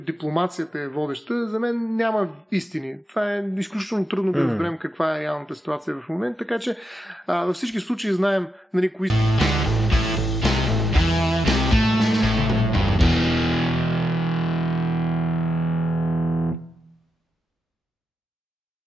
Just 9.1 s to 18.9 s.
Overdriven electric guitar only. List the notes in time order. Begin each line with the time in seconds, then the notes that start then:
Already playing: A2
9.39 D3
9.65 A2
9.91 A2
10.17 A2
10.42 C3
10.68 A2
10.94 E3
11.45 C3
11.71 A3
12.22 A2
12.73 G2
12.99 E2 B2
13.03 E3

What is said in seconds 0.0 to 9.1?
дипломацията е водеща, за мен няма истини. Това е изключително трудно да разберем каква е реалната ситуация в момента. Така че а, във всички случаи знаем нали, кои